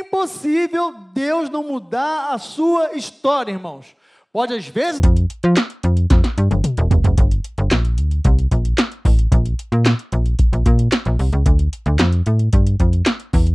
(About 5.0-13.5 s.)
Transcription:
<<
  \new Staff \with { instrumentName = "FM bass" } { \clef bass \time 4/4 \key g \dorian \tempo 4 = 112 f,8 r16 f16 r8 f,8 f,16 r16 g,16 g,,16 r16 e,,16 f,,16 fis,,16 | g,,8 r16 g,,16 bes,,8 d,8 c,8 bes,,8 r8 a,,8 | bes,,8 r16 bes,8 r16 bes,,8 r16 bes,,16 bes,8 r16 bes,,16 c,16 des,16 | d,8 r16 d,16 f,8 a,8 g,8 f,8 r8 e,8 | }
  \new DrumStaff \with { instrumentName = "Drums" } \drummode { \time 4/4 <hh bd>16 hh16 hh16 hh16 <hc hh sn>16 hh16 hh16 hh16 <hh bd sn>16 <hh sn>16 hh16 <hh tommh>16 <hh toml>16 hh16 <hh tomfh>16 <hh tomfh>16 | <hh bd>16 hh16 hh16 hh16 <hc hh sn>16 hh16 hh16 hh16 <hh bd>16 hh16 <hh bd>16 hh16 <hc hh sn>16 hh16 <hho bd>16 hh16 | <hh bd>16 hh16 hh16 hh16 <hc hh sn>16 hh16 hh16 hh16 <hh bd>16 hh16 <hh bd>16 hh16 <hc hh sn>16 hh16 hho16 hh16 | <hh bd>16 hh16 hh16 hh16 <hc hh sn>16 hh16 hh16 hh16 <hh bd>16 hh16 <hh bd>16 hh16 <hc hh sn>16 hh16 <hho bd>16 hh16 | }
>>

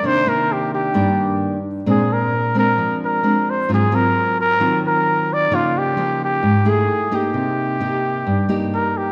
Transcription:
<<
  \new Staff \with { instrumentName = "Trumpet" } { \time 4/4 \key c \minor \tempo 4 = 131 c''8 bes'8 g'8 g'2 r8 | aes'8 bes'4 bes'4 bes'4 c''8 | aes'8 bes'4 bes'4 bes'4 d''8 | f'8 g'4 g'4 aes'4 g'8~ |
g'2. bes'8 g'8 | }
  \new Staff \with { instrumentName = "Nylon-string guitar" } { \time 4/4 \key c \minor << { <ees bes d'>8 <ees bes d'>4. <ees bes d'>4. r8 | <aes c' d'>4 r8 <aes c' d'>4. <aes c' d'>4 | <ges c' f'>8 <ges c' f'>4. <ges c' f'>2 | <f bes ees'>4 <f bes ees'>4 r8 <a e' aes'>4 <bes ees' g'>8~ |
<bes ees' g'>4 <bes ees' g'>4 r8 <bes ees' g'>4. | } \\ { c2 g,2 | bes,2 f2 | aes,2 ees2 | des2 aes,4 r4 |
c2 g,2 | } >> }
>>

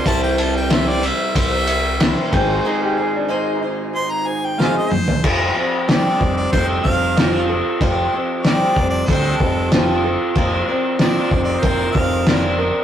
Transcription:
<<
  \new Staff \with { instrumentName = "Harmonica" } { \time 4/4 \key f \major \tempo 4 = 94 a''16 g''16 a''16 g''16 e''16 d''16 e''8 e''4. r8 | r2 c'''16 bes''16 aes''16 g''16 f''16 ees''16 c''8 | r4 d''8. d''16 c''8 f''4 r8 | r4 d''8. d''16 c''8 a'4 r8 |
r4 d''8. d''16 c''8 f''4 r8 | }
  \new Staff \with { instrumentName = "Pedal steel guitar" } { \time 4/4 \key f \major r2. r8 g''16 c''16 | aes'16 g'16 aes'16 d'16 r2. | r1 | r1 |
r1 | }
  \new Staff \with { instrumentName = "Steel-string acoustic guitar" } { \time 4/4 \key f \major <c e g c' e' c''>8 <g c' e' c''>8 <c e g c' e' c''>8 <g c' e' c''>8 <g c' e' c''>8 <g c' e' c''>8 <c e g c' e' c''>8 <ees' aes' c''>8 | <aes ees' aes' c''>8 <ees' aes' c''>8 <aes ees' aes' c''>8 <ees' aes' c''>8 <aes ees' aes' c''>8 <ees' aes' c''>8 <aes ees' aes' c''>8 <ees' aes' c''>8 | <f g c' g' a'>8 <c' g' a'>8 <f g c' g' a'>8 <c' g' a'>8 <g c' g' a'>8 <c' g' a'>8 <f g c' g' a'>8 <c' g' a'>8 | <f g c' g' a'>8 <c' g' a'>8 <f g c' g' a'>8 a'8 <g c' g' a'>8 <c' g' a'>8 <f g c' g' a'>8 <c' g' a'>8 |
<f bes c' bes' d''>8 <c' bes' d''>8 <f bes c' bes' d''>8 <c' bes' d''>8 <bes c' bes' d''>8 <c' bes' d''>8 <f bes c' bes' d''>8 <c' bes' d''>8 | }
  \new Staff \with { instrumentName = "Clean electric guitar" } { \time 4/4 \key f \major <c g c' e' g'>2.~ <c g c' e' g'>8 <aes, ees aes c' ees' aes'>8~ | <aes, ees aes c' ees' aes'>2. <aes, ees aes c' ees' aes'>8 r8 | f8 c'8 g8 c'8 a'8 c'8 f'8 a'8 | f8 c'8 g8 c'8 a'8 c'8 f'8 a'8 |
f8 c'8 f8 c'8 bes'8 c'8 d'8 bes'8 | }
  \new Staff \with { instrumentName = "Picked electric bass" } { \clef bass \time 4/4 \key f \major c,2 c,4. aes,,8 | r1 | f,,8 r4 f,,8 f,,8 f,,4. | f,,8 r4 f,,8 d,8 f,,4. |
f,,8 r4 f,,8 f,,8 f,,4. | }
  \new DrumStaff \with { instrumentName = "Drums" } \drummode { \time 4/4 <bd cymr>8 cymr8 <cymr sn>8 cymr8 <bd cymr>8 cymr8 <cymr sn>8 <bd cymr>8 | r4 r4 r4 sn8 toml16 tomfh16 | <cymc bd>4 <cymc sn>8 bd8 <cymc bd>8 bd8 <cymc sn>4 | <cymc bd>4 <cymc sn>8 bd8 <cymc bd>8 bd8 <cymc sn>4 |
<cymc bd>4 <cymc sn>8 bd8 <cymc bd>8 bd8 <cymc sn>4 | }
>>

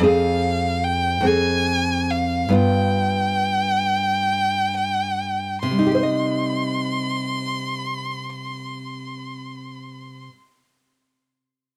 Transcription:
<<
  \new Staff \with { instrumentName = "Violin" } { \time 12/8 \key c \minor \tempo 4. = 39 f''4 g''8 aes''4 f''8 g''2. | c'''1. | }
  \new Staff \with { instrumentName = "Nylon-string guitar" } { \time 12/8 \key c \minor <f, c' aes'>4. <f, c' aes'>4. <g, b f'>2. | <c g ees' g' c'' ees''>1. | }
>>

